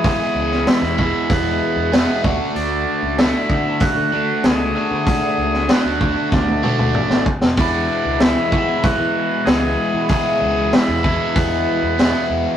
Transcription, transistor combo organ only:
X:1
M:4/4
L:1/8
Q:1/4=96
K:Emix
V:1 name="Transistor combo organ"
G2 E2 B,3 z | D2 E2 F2 G2 | G2 F2 D3 z | D2 E2 F2 G2 |
G2 E2 B,3 z |]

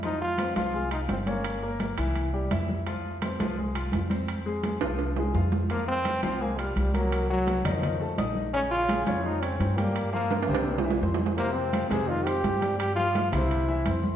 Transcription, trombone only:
X:1
M:4/4
L:1/8
Q:1/4=169
K:Fm
V:1 name="Trombone"
E F2 F2 E C B,- | B,2 z6 | z8 | z8 |
B, C2 C B, G, G, _G,- | _G, G,2 F,3 z2 | D F2 F E C C B,- | B, B,2 G,3 z2 |
B, C2 A F G3 | G F2 =E4 z |]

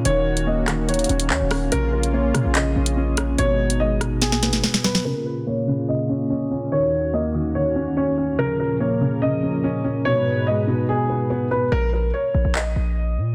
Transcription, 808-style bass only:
X:1
M:4/4
L:1/16
Q:1/4=144
K:Bbphr
V:1 name="808-style bass" clef=bass
E,,,8- E,,,2 E,,,2 E,, E,,,3 | B,,,6 B,, B,,,3 B,,,6 | A,,,8- A,,, B,,,3/2 A,,,3/2 z4 | z16 |
z16 | z16 | z16 | B,,,4 z2 B,,, B,,,3 B,,,4 B,,2 |]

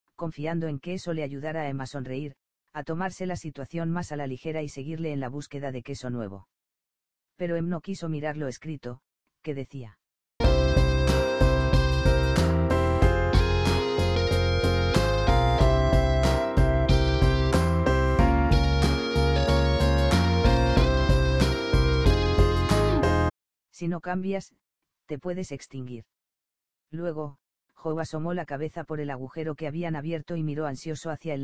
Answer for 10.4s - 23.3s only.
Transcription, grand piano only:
X:1
M:4/4
L:1/8
Q:"Swing 16ths" 1/4=93
K:Cphr
V:1 name="Grand piano"
[C=EGc] [CEGc] [CEGB] [CEGc] [CEGc] [CEGB] [CEGB] [CEGc] | [CFAc] [CFAB] [CFAB] [CFAc] [CFAc] [CFAc] [CFAc] [CFAB] | [C=EGc] [CEGc] [CEGB] [CEGc] [CEGB] [CEGc] [CEGc] [CEGc] | [B,DFB] [B,DFB] [B,DFA] [B,DFB] [B,DFB] [B,DFc] [B,DFB] [B,DFB] |
[C=EGc] [CEGc] [CEGB] [CEGc] [_EFAc] [EFAc] [EFAe] [EFAc] |]
V:2 name="Grand piano" clef=bass
G,,3 z4 z | C,3 z4 z | G,,3 z4 z | D,3 z4 z |
G,,3 z C,3 z |]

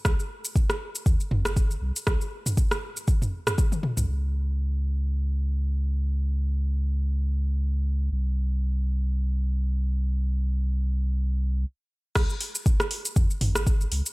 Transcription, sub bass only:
X:1
M:4/4
L:1/16
Q:"Swing 16ths" 1/4=119
K:Dblyd
V:1 name="Sub bass" clef=bass
C,, z6 z E,, z G,,,4 C,, z | C,, z12 z2 C,, | D,,16- | D,,16 |
C,,16- | C,,12 z4 | D,, z6 z F,, z A,,,4 D,, z |]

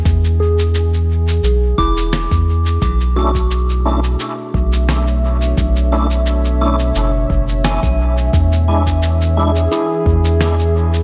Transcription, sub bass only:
X:1
M:4/4
L:1/16
Q:"Swing 16ths" 1/4=87
K:Bdor
V:1 name="Sub bass" clef=bass
E,,8 B,,,2 E,,,3 E,,3 | B,,,8 z2 B,,,6 | B,,,8 F,,,2 F,,,3 B,,,3 | E,,8 z2 E,,6 |]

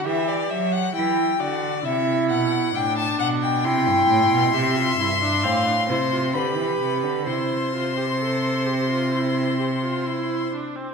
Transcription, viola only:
X:1
M:4/4
L:1/16
Q:1/4=66
K:C
V:1 name="Viola"
G4 E2 ^F2 E4 D4 | E4 G F E D C D E F G4 | E2 F G A2 G F E2 G F E2 D C |]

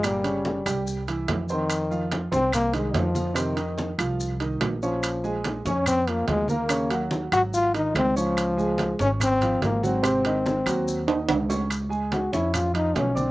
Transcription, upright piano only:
X:1
M:4/4
L:1/8
Q:1/4=144
K:Db
V:1 name="Upright piano"
[B,,B,B] [D,Dd]2 [=G,=G=g]2 [=E,=E=e]2 [Ccc']- | [Ccc'] [F,Ff]2 [Ccc']2 [E,Ee]2 [F,Ff] | [C,Cc] [E,Ee]2 [F,Ff]2 [E,Ee]2 [Ddd']- | [Ddd'] [A,Aa]2 [Ddd']2 [F,Ff]2 [B,Bb] |
[D,Dd] [G,Gg]2 [G,Gg]2 [E,Ee]2 [Ddd']- | [Ddd'] [A,Aa]2 [Ddd']2 [F,Ff]2 [G,Gg] | [C,Cc] [E,Ee]2 [G,Gg]2 [E,Ee]2 [Ddd'] | z [A,Aa]2 [Ddd']2 [F,Ff]2 [=D=d=d'] |]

